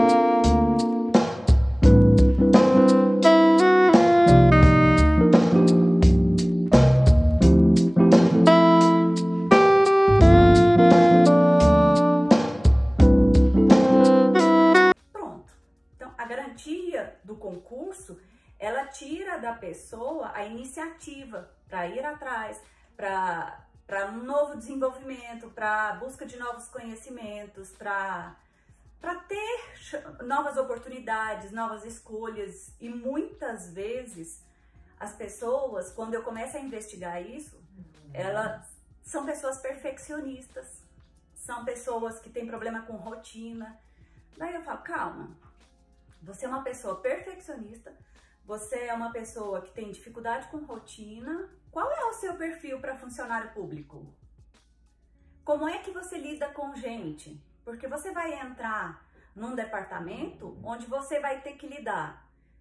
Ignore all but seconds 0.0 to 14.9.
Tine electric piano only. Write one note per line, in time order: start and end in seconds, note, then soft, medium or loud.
0.00 1.07 A#3 medium
0.00 1.07 C4 medium
0.00 1.08 D4 medium
0.00 1.08 F4 medium
0.00 1.09 A4 medium
1.82 2.28 G3 medium
1.82 2.28 C4 medium
1.82 2.28 D4 medium
1.82 2.29 E4 medium
1.82 2.29 B4 medium
2.38 2.66 G3 medium
2.38 2.66 C4 medium
2.38 2.67 D4 medium
2.38 2.67 E4 medium
2.38 2.68 B4 medium
2.74 3.86 G3 medium
2.74 3.86 C4 medium
2.74 3.87 D4 medium
2.74 3.87 E4 medium
2.74 3.88 B4 medium
4.26 4.99 F3 medium
4.26 4.99 A#3 medium
4.26 5.00 D#4 medium
4.26 5.00 G4 medium
4.26 4.99 D5 medium
5.18 5.45 F3 medium
5.18 5.46 A#3 medium
5.18 5.46 D4 medium
5.18 5.47 D#4 medium
5.18 5.47 A#4 medium
5.52 6.65 F3 medium
5.52 6.65 A#3 medium
5.52 6.66 D4 medium
5.52 6.66 D#4 medium
5.52 6.67 G4 medium
6.72 7.38 D#5 medium
7.40 7.86 F3 medium
7.40 7.86 A3 medium
7.40 7.86 C4 medium
7.40 7.87 E4 medium
7.40 7.87 G4 medium
7.96 8.24 F3 medium
7.96 8.25 A3 medium
7.96 8.25 C4 medium
7.96 8.26 E4 medium
8.00 8.26 G4 medium
8.31 8.37 E3 medium
8.31 9.44 A3 medium
8.31 9.45 C4 medium
8.31 9.45 E4 medium
8.31 9.46 A4 medium
8.38 9.47 F3 medium
10.19 10.64 F3 medium
10.19 10.65 A#3 medium
10.19 10.65 C4 medium
10.19 10.66 D4 medium
10.23 10.67 A4 medium
10.76 11.03 F3 medium
10.76 11.04 A#3 medium
10.76 11.05 C4 medium
10.76 11.05 D4 medium
10.76 11.05 A#4 medium
11.11 12.23 F3 medium
11.11 12.24 A#3 medium
11.11 12.24 C4 medium
11.11 12.25 D4 medium
11.11 12.25 A4 medium
12.99 13.44 G3 medium
12.99 13.44 C4 medium
12.99 13.45 D4 medium
12.99 13.45 E4 medium
12.99 13.46 B4 medium
13.54 13.82 G3 medium
13.54 13.83 C4 medium
13.54 13.83 D4 medium
13.54 13.84 E4 medium
13.54 13.84 A4 medium
13.90 14.92 G3 medium
13.90 14.92 C4 medium
13.90 14.92 D4 medium
13.90 14.92 E4 medium
13.90 13.97 A4 medium
14.00 14.92 B4 medium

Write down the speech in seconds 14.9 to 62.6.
pronto. Então a garantia do concurso ela tira da pessoa a iniciativa para ir atrás, para um novo desenvolvimento, para busca de novos conhecimentos, para para ter novas oportunidades, novas escolhas e muitas vezes as pessoas, quando eu começo a investigar isso, elas são pessoas perfeccionistas, são pessoas que têm problema com rotina. Daí eu falo, calma, você é uma pessoa perfeccionista, você é uma pessoa que tem dificuldade com rotina. Qual é o seu perfil para funcionário público? Como é que você lida com gente? Porque você vai entrar num departamento onde você vai ter que lidar